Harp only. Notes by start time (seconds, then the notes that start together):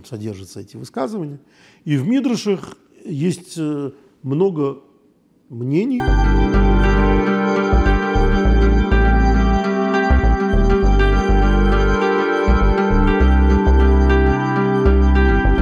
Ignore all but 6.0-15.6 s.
6.24 G3
6.54 G3
6.83 G4
6.97 G3
7.26 G3
7.56 G3
7.86 G4
8.02 G3
8.32 G3
8.62 G3
8.91 G4
9.04 G3
9.34 G3
9.64 G3
9.94 G4
10.10 G3
10.40 G3
10.70 G3
10.99 G4
11.12 G3
11.42 G3
11.72 G3
12.01 G4
12.18 G3
12.48 G3
12.78 G3
13.07 G4
13.20 G3
13.50 G3
13.80 G3
14.09 G4
14.26 G3
14.56 G3
14.85 G3
15.15 G4
15.28 G3
15.58 G3